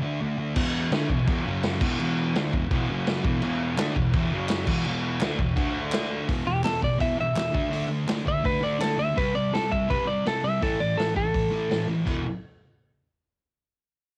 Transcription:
0.02 distorted electric guitar D3 A3 D4
0.21 distorted electric guitar D3 A3
0.38 distorted electric guitar D3 A3
0.55 distorted electric guitar E2 B2 E3, kick, crash
0.91 distorted electric guitar D3 A3 D4, snare, crash
1.10 distorted electric guitar E2 B2, kick
1.27 distorted electric guitar E2 B2 E3, kick, crash
1.46 distorted electric guitar F#2 C#3 F#3
1.63 snare, crash
1.81 distorted electric guitar E2 B2 E3, kick, crash
1.99 distorted electric guitar E2 B2 E3, crash
2.35 distorted electric guitar D3 A3 D4, snare, crash
2.53 distorted electric guitar E2 B2, kick
2.71 distorted electric guitar E2 B2 E3, kick, crash
2.88 distorted electric guitar F#2 C#3 F#3
3.07 snare, crash
3.24 distorted electric guitar E2 B2 E3, kick
3.42 distorted electric guitar E2 B2 E3, crash
3.77 distorted electric guitar D3 A3 D4, snare, clap, crash
3.96 distorted electric guitar E2 B2, kick
4.13 distorted electric guitar E2 B2 E3, kick, crash
4.32 distorted electric guitar F#2 C#3 F#3
4.49 snare, clap, crash
4.67 distorted electric guitar E2 B2 E3, kick, crash
4.85 distorted electric guitar E2 B2 E3, crash
5.20 distorted electric guitar D3 A3 D4, snare, clap, crash
5.39 distorted electric guitar E2 B2, kick
5.56 distorted electric guitar D3 A3 D4, kick, crash
5.92 snare, clap, crash
6.28 distorted electric guitar E2 B2 E3, kick, open hi-hat
6.47 distorted electric guitar E2 B2, electric slide guitar G4
6.64 distorted electric guitar E2 B2, electric slide guitar A4, snare, clap, open hi-hat
6.82 distorted electric guitar E2 B2, electric slide guitar D5, kick
6.99 distorted electric guitar E2 B2 E3, electric slide guitar E5, kick, open hi-hat
7.18 distorted electric guitar E2 B2, electric slide guitar E5
7.35 distorted electric guitar E2 B2, snare, clap, open hi-hat
7.53 distorted electric guitar D3 A3 D4, kick
7.71 distorted electric guitar D3 A3 D4, open hi-hat
7.88 distorted electric guitar D3 A3
8.07 distorted electric guitar D3 A3, snare, clap, open hi-hat
8.25 distorted electric guitar D3 A3, electric slide guitar E5, kick
8.43 distorted electric guitar D3 A3, electric slide guitar B4, kick, open hi-hat
8.61 distorted electric guitar D3 A3 D4, electric slide guitar D5
8.80 distorted electric guitar D3 A3, electric slide guitar A4, snare, clap, open hi-hat
8.98 distorted electric guitar D3 A3, electric slide guitar E5
9.16 distorted electric guitar C3 G3 C4, electric slide guitar B4, kick, open hi-hat
9.35 distorted electric guitar C3 G3, electric slide guitar D5
9.53 distorted electric guitar C3 G3, electric slide guitar A4, snare, open hi-hat
9.71 distorted electric guitar C3 G3, electric slide guitar E5, kick
9.88 distorted electric guitar C3 G3 C4, electric slide guitar B4, kick, open hi-hat
10.07 distorted electric guitar C3 G3, electric slide guitar D5
10.26 distorted electric guitar C3 G3, electric slide guitar A4, snare, open hi-hat
10.44 distorted electric guitar C3 G3, electric slide guitar E5
10.62 distorted electric guitar A2 E3 A3, electric slide guitar A4, kick, open hi-hat
10.80 distorted electric guitar A2 E3, electric slide guitar D5
10.97 distorted electric guitar A2 E3, electric slide guitar A4, snare, open hi-hat
11.15 distorted electric guitar A2 E3, electric slide guitar A4, kick
11.34 distorted electric guitar A2 E3, kick, open hi-hat
11.51 distorted electric guitar A2 E3 A3
11.70 distorted electric guitar A2 E3, snare, open hi-hat
11.88 distorted electric guitar A2 E3
12.06 distorted electric guitar E2 B2 E3, kick, crash

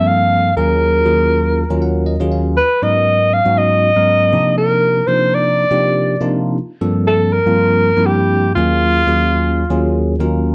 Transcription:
Already playing: tine electric piano G2 F3 A#3 C4 D4 A4
0.07 alto saxophone F5
0.56 tine electric piano D#2 F#3 A#3 C#4 F4 G#4, alto saxophone A#4
1.05 tine electric piano D#2 F#3 A#3 C#4 F4 G#4
1.70 tine electric piano D#2 F#3 A#3 C#4 F4 A#4
1.82 tine electric piano F#5
2.06 tine electric piano D#5
2.20 tine electric piano D#2 F#3 A#3 C#4 F4 G#4
2.32 tine electric piano F5
2.57 alto saxophone B4
2.82 tine electric piano G#2 F#3 B3 C#4 D#4 A#4, alto saxophone D#5
3.34 alto saxophone F5
3.45 tine electric piano G#2 F#3 B3 C#4 D#4 F#4
3.58 alto saxophone D#5
3.95 tine electric piano G#2 F#3 B3 C#4 D#4 A#4
4.32 tine electric piano C3 F3 A#3 D4 D#4 G4
4.58 alto saxophone A#4
5.07 tine electric piano C3 F3 A#3 D4 D#4 A#4, alto saxophone C5
5.35 alto saxophone D5
5.71 tine electric piano C3 F3 A#3 D4 D#4 G4
6.20 tine electric piano C3 F3 A#3 D4 D#4 F4
6.81 tine electric piano G2 F3 A#3 C4 D4 A4
7.07 alto saxophone A4
7.33 alto saxophone A#4
7.46 tine electric piano G2 F3 A#3 C4 D4 F4
7.97 tine electric piano G2 F3 A#3 C4 D4 E4
8.06 alto saxophone G4
8.55 tine electric piano D#2 F#3 A#3 C#4 F4 G#4, alto saxophone F4
9.07 tine electric piano D#2 F#3 A#3 C#4 F4 G#4
9.70 tine electric piano D#2 F#3 A#3 C#4 F4 G#4
10.19 tine electric piano D#2 F#3 A#3 C#4 F4 A#4

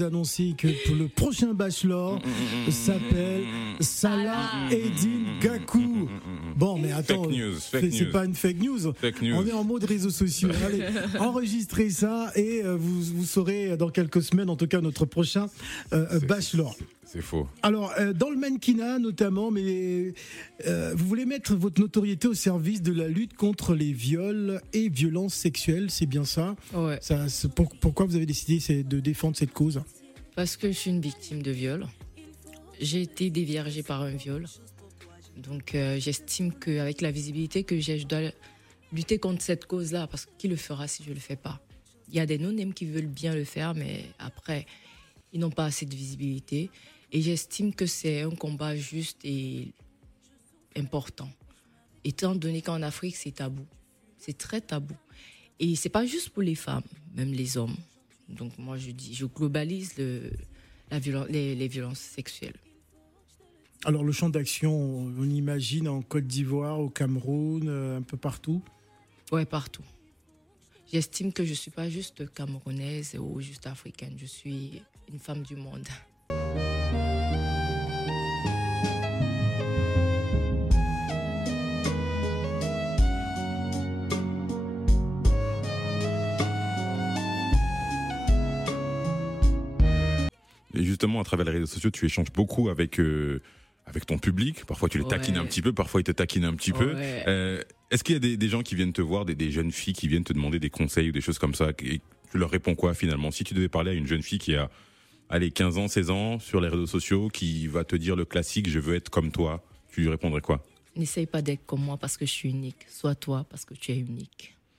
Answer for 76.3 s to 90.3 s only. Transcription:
Already playing: upright piano D#2, analog synth pad D#2 C#3 G4, violin C#5
76.54 upright piano D#3, violin D#5
76.92 upright piano A#3, violin F5
77.30 upright piano D#3, violin G5
77.69 upright piano G3
77.89 violin G5
78.06 upright piano D#3, violin A#5
78.44 analog synth pad G#2 D#3 C4, upright piano G#2, violin G#5, snare
78.82 upright piano G#3, snare
79.02 violin E5
79.20 upright piano D#4, violin D#5, high tom
79.39 mid tom
79.58 upright piano G#3, violin C5
79.76 mid tom
79.95 upright piano C4, mid tom
80.33 upright piano G#3, floor tom
80.52 floor tom
80.70 upright piano E2, analog synth pad E2 G#3, violin G#5, kick, closed hi-hat
81.08 upright piano D#3, violin E5, closed hi-hat
81.45 upright piano B3, violin D#5, closed hi-hat
81.84 upright piano D#3, violin B4, cross-stick, closed hi-hat
82.23 upright piano G#3, closed hi-hat
82.44 violin C#5
82.61 upright piano D#3, violin E5, closed hi-hat
82.98 upright piano F#2, analog synth pad F#2 C#3 A#3, violin F#5, kick, closed hi-hat
83.36 upright piano F#3, closed hi-hat
83.72 upright piano C#4, closed hi-hat
84.10 upright piano F#3, cross-stick, closed hi-hat
84.49 upright piano A#3, closed hi-hat
84.87 upright piano F#3, kick, closed hi-hat
85.25 upright piano G#2, analog synth pad G#2 E3 G#3, violin C#5, kick, closed hi-hat
85.63 upright piano G#3, violin D#5, closed hi-hat
86.00 upright piano G#4, violin E5, closed hi-hat
86.38 upright piano G#2, analog synth pad F#3 C4, violin F#5, cross-stick, closed hi-hat
86.77 upright piano F#3, closed hi-hat
86.97 violin F#5
87.15 upright piano D#4, violin A5, closed hi-hat
87.52 upright piano C#2, analog synth pad C#3 B3 E4, violin G#5, kick, closed hi-hat
87.90 upright piano C#3, closed hi-hat
88.10 violin F#5
88.27 upright piano G#3, violin E5, kick, closed hi-hat
88.66 upright piano C#3, violin C#5, cross-stick, closed hi-hat
89.04 upright piano E3, closed hi-hat
89.42 upright piano C#3, kick, closed hi-hat
89.79 fingered electric bass D#2, upright piano D#3, analog synth pad C#5 F#5 D#6, violin D#5, kick, crash
89.99 upright piano A#3
90.18 upright piano C#4, closed hi-hat

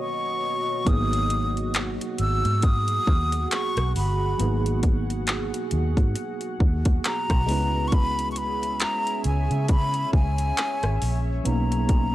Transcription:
Already playing: ambient pad B2 F#4 C#5 D#5, tine electric piano D#3 A#3 B3 C#4 F#4
0.00 flute C#6
0.85 fingered electric bass G#1, tine electric piano F#3 A#3 B3 D#4, ambient pad G#4 F#5, flute D#6, kick, closed hi-hat
0.90 tine electric piano G#4
1.13 closed hi-hat
1.30 closed hi-hat
1.57 closed hi-hat
1.74 clap, closed hi-hat
2.01 closed hi-hat
2.18 fingered electric bass G#1, flute E6, closed hi-hat
2.45 fingered electric bass G#2, closed hi-hat
2.62 flute D#6, kick, closed hi-hat
2.88 closed hi-hat
3.07 fingered electric bass D#2, kick
3.32 closed hi-hat
3.51 flute C#6, clap, closed hi-hat
3.77 fingered electric bass B1, cross-stick, closed hi-hat
3.96 fingered electric bass G1, flute B5, open hi-hat
4.38 fingered electric bass G#1, tine electric piano F#3 A#3 B3 D#4, closed hi-hat
4.43 tine electric piano G#4
4.66 closed hi-hat
4.83 kick, closed hi-hat
5.10 closed hi-hat
5.27 clap, closed hi-hat
5.54 closed hi-hat
5.71 fingered electric bass D#2, closed hi-hat
5.97 fingered electric bass G#2, kick, closed hi-hat
6.16 closed hi-hat
6.41 closed hi-hat
6.60 fingered electric bass D#2, kick
6.85 kick, closed hi-hat
7.04 flute A#5, clap, closed hi-hat
7.30 fingered electric bass B1, kick, cross-stick, closed hi-hat
7.46 fingered electric bass C#2, tine electric piano G#3 B3 C#4 E4, ambient pad C#4 G#4 C#5 E5, open hi-hat
7.51 tine electric piano B4
7.88 flute C#6
7.92 flute B5, kick, closed hi-hat
8.19 closed hi-hat
8.32 flute C#6
8.36 flute B5, closed hi-hat
8.63 closed hi-hat
8.80 flute A#5, clap, closed hi-hat
9.07 closed hi-hat
9.24 fingered electric bass C#2, flute G#5, closed hi-hat
9.51 fingered electric bass C#3, closed hi-hat
9.68 flute B5, kick, closed hi-hat
9.94 closed hi-hat
10.13 fingered electric bass C#2, flute G#5, kick
10.38 closed hi-hat
10.57 clap, closed hi-hat
10.83 fingered electric bass G#1, cross-stick, closed hi-hat
11.02 fingered electric bass A#1, open hi-hat
11.43 fingered electric bass B1, tine electric piano F#3 B3 C#4 D#4, ambient pad F#4 D#5, flute A#5, closed hi-hat
11.48 tine electric piano A#3
11.72 closed hi-hat
11.89 kick, closed hi-hat

